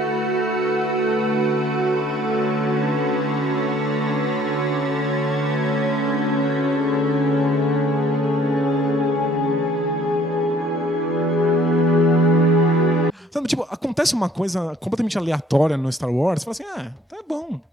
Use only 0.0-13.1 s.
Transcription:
Already playing: A3 E4 F#4 B4
0.06 D3
0.61 C#4
5.74 G#4
8.95 E3
9.36 B3
9.57 D4
10.21 F#4

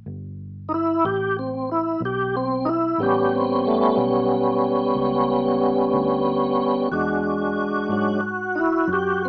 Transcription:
0.06 G1
0.68 D#4
0.74 E4
1.05 A1 G4
1.39 C4
1.71 E4
2.00 B1
2.05 G4
2.37 C4
2.65 D#4 E4
2.98 A1 G3 B3 C#4
3.03 G4
3.35 C4
3.67 A3
3.97 B1
4.95 C#2
5.93 D2
6.91 E2 G#3 D4 F#4
7.89 G#2 F#3 G#3 D4
8.55 D#4
8.59 E4
8.88 F#2
8.93 G4
9.25 C4

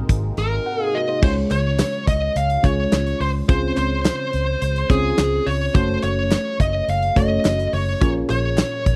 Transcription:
Already playing: G#2 C3 G#3 A#3 C4 D#4 F#4 G#4 A#4
0.09 G#1, kick, closed hi-hat
0.37 G#1 A#4, closed hi-hat
0.66 A#4 F#5
0.80 G#4 F5
0.94 F#4 D#5
1.08 D#4 C5
1.22 C#2 C#3 G#3 C#4 F4 G#4 C5 C#5, kick, crash
1.51 C#2 C#5, clap, closed hi-hat
1.79 snare, clap, closed hi-hat, tambourine
2.07 C#2 D#5, kick, closed hi-hat
2.36 C#2 F5, closed hi-hat
2.50 closed hi-hat
2.63 C#2 G#3 C#4 F4 G#4 C#5, kick, closed hi-hat
2.92 C#2, snare, clap, closed hi-hat, tambourine
3.07 closed hi-hat
3.20 C#2 C5, open hi-hat
3.48 C#2 C#3 C4 C#4 F4 G#4 C5, kick, closed hi-hat
3.77 C#2 C5, clap, closed hi-hat
4.05 snare, clap, closed hi-hat, tambourine
4.33 C#2, closed hi-hat
4.62 C#2, closed hi-hat
4.76 closed hi-hat
4.90 C#2 C4 C#4 F4 G#4 C5, kick, closed hi-hat
5.18 C#2, snare, clap, closed hi-hat, tambourine
5.46 C#2 C#5, open hi-hat
5.74 F#1 A3 C#4 F#4 A4 C5 C#5, kick, closed hi-hat
6.03 F#1 C#5, clap, closed hi-hat
6.31 snare, clap, closed hi-hat, tambourine
6.60 F#1 D#5, kick, closed hi-hat
6.88 F#1 F5, closed hi-hat
7.03 closed hi-hat
7.16 F#1 A3 C#4 F#4 A4 C#5 D#5, kick, closed hi-hat
7.45 F#1, snare, clap, closed hi-hat, tambourine
7.59 closed hi-hat
7.73 F#1 C#5, open hi-hat
8.01 A#1 A#2 C#4 F4 G#4 A#4 C#5, kick, closed hi-hat
8.29 A#1 C#5, clap, closed hi-hat
8.57 snare, clap, closed hi-hat, tambourine
8.86 A#1, kick, closed hi-hat

